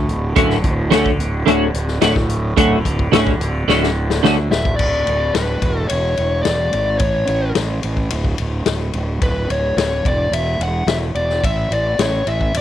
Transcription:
Already playing: tanpura D2 A2 D3
0.08 fingered electric bass D1, closed hi-hat
0.20 tanpura D3
0.36 fingered electric bass D1, clean electric guitar D3 A3 C#4 F#4, kick, closed hi-hat
0.50 snare
0.64 fingered electric bass D1, kick, closed hi-hat
0.82 tanpura D3
0.91 fingered electric bass D2, clean electric guitar D3 A3 C#4 F#4, snare, closed hi-hat
1.06 kick
1.19 fingered electric bass D1, closed hi-hat
1.44 fingered electric bass D1, tanpura D2, clean electric guitar D3 A3 C#4, closed hi-hat
1.48 clean electric guitar F#4
1.74 fingered electric bass D1, closed hi-hat
1.88 snare
2.01 fingered electric bass D1, clean electric guitar D3 A3 C#4 F#4, snare, closed hi-hat
2.06 tanpura A2
2.15 muted clean electric guitar stroke, kick, snare
2.29 closed hi-hat
2.57 fingered electric bass D1, clean electric guitar D3 A3 C#4 F#4, kick, closed hi-hat
2.68 tanpura D3
2.85 fingered electric bass D1, kick, closed hi-hat
2.99 kick
3.12 fingered electric bass D1, clean electric guitar D3 A3 C#4 F#4, snare, closed hi-hat
3.27 tanpura D3, kick
3.39 fingered electric bass D1, closed hi-hat
3.67 fingered electric bass D1, clean electric guitar D3 A3 C#4 F#4, snare
3.83 snare
3.93 tanpura D2
4.10 snare
4.23 fingered electric bass D2, clean electric guitar D3 A3 C#4 F#4, snare
4.37 muted clean electric guitar stroke
4.50 fingered electric bass D1, lead electric guitar E5, snare
4.57 tanpura A2
4.65 kick
4.76 fingered electric bass D1, lead electric guitar D5, kick, crash
5.07 fingered electric bass D1, ride
5.34 fingered electric bass D1, lead electric guitar B4, snare, ride
5.61 fingered electric bass E1, kick, ride
5.89 fingered electric bass E1, lead electric guitar C#5, ride
6.17 fingered electric bass E1, ride
6.43 fingered electric bass E1, lead electric guitar D5, snare, ride
6.73 fingered electric bass G#1, ride
6.99 fingered electric bass A1, lead electric guitar C#5, kick, ride
7.27 fingered electric bass A1, ride
7.55 fingered electric bass A1, snare, ride
7.83 fingered electric bass A1, ride
7.97 kick
8.10 fingered electric bass D1, ride
8.24 kick
8.38 fingered electric bass D1, ride
8.66 fingered electric bass D1, snare, ride
8.93 fingered electric bass D1, ride
9.22 fingered electric bass D1, lead electric guitar B4, kick, ride
9.50 fingered electric bass D1, lead electric guitar C#5, ride
9.76 fingered electric bass D1, lead electric guitar C#5, snare, ride
10.05 fingered electric bass E1, lead electric guitar D5, kick, ride
10.31 fingered electric bass E1, lead electric guitar E5, ride
10.59 fingered electric bass E1, lead electric guitar F#5, ride
10.86 fingered electric bass E1, lead electric guitar E5, snare, ride
11.15 fingered electric bass E1, lead electric guitar D5, ride
11.30 snare
11.43 fingered electric bass A1, lead electric guitar E5, kick, ride
11.70 fingered electric bass A1, lead electric guitar D5, ride
11.99 fingered electric bass A1, lead electric guitar C#5, snare, ride
12.27 fingered electric bass A1, lead electric guitar E5, ride
12.41 kick
12.54 fingered electric bass D1, lead electric guitar D5, ride

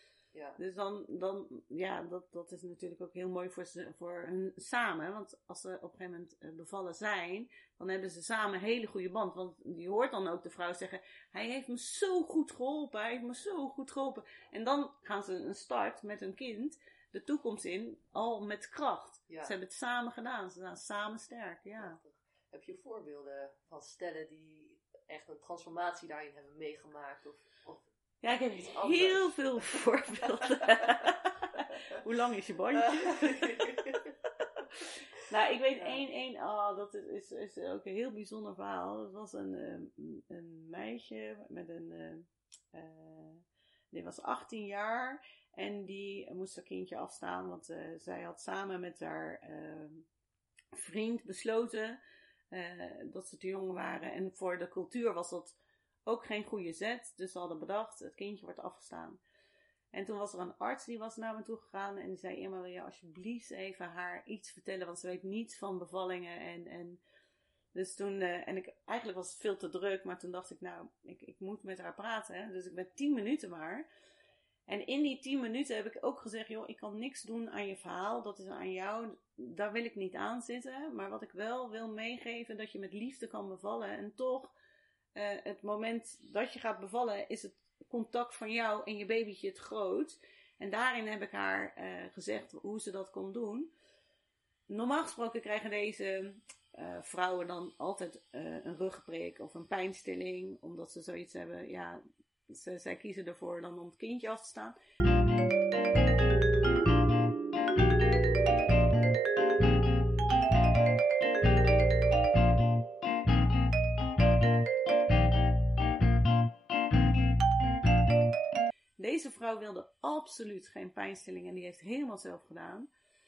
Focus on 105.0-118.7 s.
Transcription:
105.04 fingered electric bass A#1, clean electric guitar F3 A#3 D4 F4
105.26 fingered electric bass A#2, clean electric guitar D4 F4
105.31 clean electric guitar A#3
105.38 marimba C#5
105.51 marimba D5
105.72 clean electric guitar D4 F4, marimba A#4
105.77 clean electric guitar A#3
105.85 marimba D5
105.95 fingered electric bass A#1, clean electric guitar D#3 A#3 C4 G#4, marimba C5
106.07 marimba A#4
106.18 clean electric guitar A#3 C4 G#4, marimba G#4
106.30 marimba G4
106.42 marimba G#4
106.54 marimba G4
106.63 clean electric guitar A#3 C4 G#4, marimba F4
106.76 marimba E4
106.86 fingered electric bass A#1, clean electric guitar F3 A#3 D4 F4, marimba D4
107.08 fingered electric bass A#2, clean electric guitar D4 F4
107.12 clean electric guitar A#3
107.53 clean electric guitar A#3 D4 F4
107.68 marimba F#4
107.76 fingered electric bass A#1, clean electric guitar D#3 A#3 D#4 G4, marimba G4
107.90 marimba G#4
108.00 clean electric guitar A#3 D#4 G4, marimba A#4
108.13 marimba B4
108.24 marimba A#4
108.35 marimba D5
108.46 clean electric guitar A#3 D#4 G4, marimba F5
108.59 marimba D#5
108.69 fingered electric bass A#1, clean electric guitar F3 A#3 D4 F4, marimba D5
108.91 fingered electric bass A#2, clean electric guitar A#3 D4, muted clean electric guitar stroke
109.03 marimba C5
109.15 marimba A#4
109.25 marimba G#4
109.37 clean electric guitar A#3 D4 F4, marimba G4
109.50 marimba G#4
109.60 fingered electric bass A#1, clean electric guitar D#3 A#3 C4 G#4
109.83 clean electric guitar A#3 C4 G#4
110.19 marimba G#5
110.29 clean electric guitar A#3 C4 G#4, marimba G5
110.42 marimba E5
110.51 fingered electric bass A#1, clean electric guitar F3 A#3 D4 F4, marimba F5
110.64 marimba D#5
110.74 fingered electric bass A#2, clean electric guitar D4 F4, marimba D5
110.79 clean electric guitar A#3
110.86 marimba C5
110.99 marimba D5
111.11 marimba C5
111.21 clean electric guitar A#3 D4 F4, marimba A#4
111.35 marimba G#4
111.43 fingered electric bass A#1, clean electric guitar D#3 A#3 D#4 G4, marimba G4
111.57 marimba A#4
111.65 clean electric guitar D#4 G4, marimba D5
111.80 marimba C5
111.91 marimba A#4
112.02 marimba D5
112.11 clean electric guitar D#4 G4, marimba F5
112.24 marimba D5
112.34 fingered electric bass A#1, clean electric guitar F3 A#3 D4 F4
112.58 fingered electric bass A#2, clean electric guitar D4 F4
113.03 clean electric guitar D4 F4
113.07 clean electric guitar A#3
113.27 fingered electric bass A#1, clean electric guitar D#3 A#3 C4 G#4
113.50 clean electric guitar A#3 C4 G#4
113.73 marimba D#5
113.98 clean electric guitar C4 G#4, muted clean electric guitar stroke
114.18 fingered electric bass A#1, clean electric guitar F3 A#3 D4 F4, marimba D5
114.41 fingered electric bass A#2, clean electric guitar A#3 D4 F4, marimba A#4
114.66 marimba C5
114.86 clean electric guitar A#3 D4 F4, marimba D5
115.10 fingered electric bass A#1, clean electric guitar D#3 A#3 D#4 G4
115.32 clean electric guitar A#3 D#4 G4
115.78 clean electric guitar D#4 G4
115.82 clean electric guitar A#3
116.01 fingered electric bass A#1, clean electric guitar F3 A#3, muted clean electric guitar stroke
116.25 fingered electric bass A#2, clean electric guitar A#3 D4 F4
116.70 clean electric guitar A#3 D4 F4
116.91 fingered electric bass A#1, clean electric guitar D#3 A#3 C4
117.14 clean electric guitar A#3 C4
117.40 marimba G5
117.60 clean electric guitar A#3 C4
117.83 fingered electric bass A#1, clean electric guitar F3 A#3 D4, marimba F5
118.07 fingered electric bass A#2, clean electric guitar D4, marimba D5
118.33 marimba D#5
118.53 clean electric guitar A#3, marimba F5, muted clean electric guitar stroke

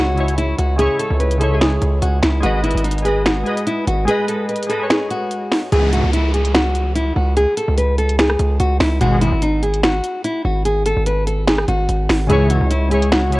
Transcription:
Already playing: 808-style bass C#2, synth keys C#3 G#3 E4 C#5, nylon-string guitar F#4
0.15 synth keys C#3 G#3 E4, closed hi-hat
0.20 synth keys C#5
0.28 closed hi-hat
0.38 nylon-string guitar E4, closed hi-hat
0.58 808-style bass C#2, nylon-string guitar F#4, closed hi-hat
0.76 synth keys C#3 G#3 E4, nylon-string guitar G#4, closed hi-hat
0.82 synth keys C#5
0.99 nylon-string guitar A4, closed hi-hat
1.11 808-style bass C#2
1.20 nylon-string guitar B4, closed hi-hat
1.31 closed hi-hat
1.38 synth keys C#3 G#3 E4, nylon-string guitar A4, closed hi-hat
1.44 synth keys C#5
1.49 synth keys C#3 G#3 E4
1.54 synth keys G#4
1.61 nylon-string guitar G#4, finger snap, snare, closed hi-hat
1.82 808-style bass C#2, closed hi-hat
2.02 808-style bass C#2, nylon-string guitar F#4, closed hi-hat
2.22 808-style bass C#2, nylon-string guitar E4, finger snap, snare, closed hi-hat
2.41 808-style bass G#1, synth keys G#3 G#4 B4, nylon-string guitar F#4, closed hi-hat
2.46 synth keys D#5
2.64 nylon-string guitar E4, closed hi-hat
2.71 closed hi-hat
2.75 808-style bass G#1, closed hi-hat
2.84 nylon-string guitar D#4, closed hi-hat
2.91 closed hi-hat
2.98 closed hi-hat
3.02 synth keys G#3 G#4 B4, nylon-string guitar G#4, closed hi-hat
3.08 synth keys D#5
3.26 nylon-string guitar F#4, finger snap, snare, closed hi-hat
3.43 synth keys G#3 G#4 B4, closed hi-hat
3.49 synth keys D#5
3.57 closed hi-hat
3.67 nylon-string guitar E4, closed hi-hat
3.87 808-style bass G#1, nylon-string guitar F#4, closed hi-hat
4.05 synth keys G#3 G#4 B4, nylon-string guitar G#4, closed hi-hat
4.11 synth keys D#5
4.28 nylon-string guitar A4, closed hi-hat
4.49 nylon-string guitar B4, closed hi-hat
4.56 closed hi-hat
4.63 closed hi-hat
4.67 synth keys G#3 G#4 B4, nylon-string guitar A4, closed hi-hat
4.72 synth keys D#5
4.78 synth keys G#3 G#4 B4
4.83 synth keys C#5
4.90 nylon-string guitar G#4, finger snap, snare, closed hi-hat
5.11 nylon-string guitar F#4, closed hi-hat
5.31 closed hi-hat
5.52 finger snap, snare, open hi-hat
5.72 808-style bass C#2, analog polysynth C#2 G#2 E3, nylon-string guitar G#4, closed hi-hat, downlifter
5.93 nylon-string guitar F#4, closed hi-hat
6.04 808-style bass C#2
6.13 nylon-string guitar E4, closed hi-hat
6.34 nylon-string guitar G#4, closed hi-hat
6.45 closed hi-hat
6.54 nylon-string guitar F#4, finger snap, snare, closed hi-hat
6.75 closed hi-hat
6.95 nylon-string guitar E4, closed hi-hat
7.16 808-style bass C#2, nylon-string guitar F#4
7.37 nylon-string guitar G#4, closed hi-hat
7.57 nylon-string guitar A4, closed hi-hat
7.68 808-style bass C#2
7.78 nylon-string guitar B4, closed hi-hat
7.98 nylon-string guitar A4, closed hi-hat
8.09 closed hi-hat
8.19 nylon-string guitar G#4, finger snap, snare, closed hi-hat
8.30 cross-stick
8.39 808-style bass C#2, closed hi-hat
8.60 808-style bass C#2, nylon-string guitar F#4, closed hi-hat
8.80 808-style bass C#2, nylon-string guitar E4, finger snap, snare, open hi-hat
9.01 808-style bass G#1, analog polysynth D#2 B2 G#3, nylon-string guitar F#4, closed hi-hat
9.21 nylon-string guitar E4, closed hi-hat
9.32 808-style bass G#1
9.42 nylon-string guitar D#4, closed hi-hat
9.63 nylon-string guitar G#4, closed hi-hat
9.74 closed hi-hat
9.83 nylon-string guitar F#4, finger snap, snare, closed hi-hat
10.04 closed hi-hat
10.24 nylon-string guitar E4, closed hi-hat
10.45 808-style bass G#1, nylon-string guitar F#4
10.65 nylon-string guitar G#4, closed hi-hat
10.86 nylon-string guitar A4, closed hi-hat
10.97 808-style bass G#1
11.06 nylon-string guitar B4, closed hi-hat
11.27 nylon-string guitar A4, closed hi-hat
11.48 nylon-string guitar G#4, finger snap, snare, closed hi-hat
11.58 cross-stick
11.68 808-style bass G#1, nylon-string guitar F#4, closed hi-hat
11.89 808-style bass G#1, closed hi-hat
12.09 808-style bass G#1, finger snap, snare, open hi-hat
12.27 analog polysynth C#2 G#2 E3, 808-style bass C#2, synth keys C#3 G#3 E4, nylon-string guitar G#4, closed hi-hat
12.33 synth keys C#5
12.50 nylon-string guitar F#4, closed hi-hat
12.61 808-style bass C#2
12.71 nylon-string guitar E4, closed hi-hat
12.88 synth keys C#3 G#3 E4, nylon-string guitar G#4, closed hi-hat
12.94 synth keys C#5
13.02 closed hi-hat
13.12 nylon-string guitar F#4, finger snap, snare, closed hi-hat
13.30 synth keys C#3 G#3 E4, closed hi-hat
13.35 synth keys C#5

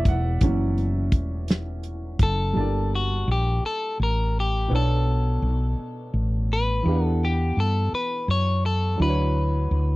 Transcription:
Already playing: grand piano E3 F#3 C#4 C#5 D5 E5 F#5
0.05 fretless electric bass E1, grand piano F#5, kick, closed hi-hat
0.41 fretless electric bass F#1, grand piano E3 F#3 C#4, kick, closed hi-hat
0.78 closed hi-hat
1.12 fretless electric bass E1, kick, closed hi-hat
1.48 snare, closed hi-hat
1.83 closed hi-hat
2.19 fretless electric bass F#1, clean electric guitar A4, kick, closed hi-hat
2.53 fretless electric bass G1, grand piano G3 D4 A5
2.59 grand piano A#3 D5
2.95 clean electric guitar F#4
3.28 fretless electric bass A#1, clean electric guitar G4
3.63 clean electric guitar A4, muted fretless electric bass stroke
4.00 fretless electric bass A1, clean electric guitar A#4
4.40 clean electric guitar G4
4.68 fretless electric bass B1, grand piano B2 B3 D4
4.73 grand piano A4 C#5, clean electric guitar A4
5.42 fretless electric bass B1
5.79 muted fretless electric bass stroke
6.14 fretless electric bass A1
6.53 clean electric guitar B4
6.83 fretless electric bass E2, grand piano E3 B3 D4
6.88 grand piano G4 F5
6.96 grand piano F#5
7.06 clean electric guitar A4
7.25 clean electric guitar G4
7.57 fretless electric bass G2, clean electric guitar A4
7.93 clean electric guitar B4, muted fretless electric bass stroke
8.28 fretless electric bass F#2, clean electric guitar C#5
8.66 clean electric guitar A4
8.96 fretless electric bass D2, grand piano F#3 D4 E4
9.01 grand piano F#4 B4, clean electric guitar B4
9.10 grand piano C#5
9.71 fretless electric bass D2

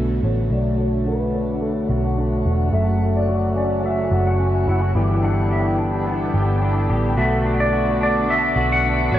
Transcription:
Already playing: picked electric bass B1, tonewheel organ D3 A3 B3 F#4, clean electric guitar A3 D4 F#4, electric slide guitar F#5
0.23 picked electric bass A1, clean electric guitar F#4, electric slide guitar C#5
0.51 picked electric bass B1, clean electric guitar A3 F#4, tonewheel organ C#5, electric slide guitar D5
0.78 clean electric guitar D4, electric slide guitar C#5
1.06 clean electric guitar F#4, electric slide guitar B4
1.34 clean electric guitar D4
1.61 clean electric guitar A3
1.89 picked electric bass B1, clean electric guitar F#4
1.98 electric slide guitar A4
2.17 clean electric guitar D4
2.45 picked electric bass E1, clean electric guitar F#4
2.72 picked electric bass F#1, tonewheel organ C#3 F#3 F#4, clean electric guitar A3 F#4, electric slide guitar E5
3.16 electric slide guitar D5
3.28 clean electric guitar F#4
3.56 clean electric guitar C#4, electric slide guitar D5
3.84 clean electric guitar A3, electric slide guitar E5
4.12 picked electric bass F#1, clean electric guitar F#4
4.27 electric slide guitar F#5
4.39 clean electric guitar C#4
4.67 picked electric bass F#1, clean electric guitar E4, electric slide guitar F#5
4.81 clean electric guitar F#4
4.95 picked electric bass G1, tonewheel organ D3 G3 B3 E4, clean electric guitar E3 G4, electric slide guitar G5
5.22 clean electric guitar D4, electric slide guitar F#5
5.50 clean electric guitar G4, electric slide guitar E5
5.78 clean electric guitar D4
6.06 clean electric guitar B3
6.34 picked electric bass G1, clean electric guitar G4
6.62 clean electric guitar D4
6.89 picked electric bass A1, clean electric guitar G4
7.17 picked electric bass B1, clean electric guitar A3 F#4, tonewheel organ A3 F#4, electric slide guitar E5
7.45 clean electric guitar D4
7.60 electric slide guitar D5
7.73 clean electric guitar F#4
8.01 clean electric guitar D4, electric slide guitar D5
8.28 clean electric guitar A3, electric slide guitar E5
8.56 picked electric bass B1, clean electric guitar F#4
8.72 electric slide guitar F#5
8.84 clean electric guitar D4
9.12 picked electric bass A1, clean electric guitar F#4, electric slide guitar C#5

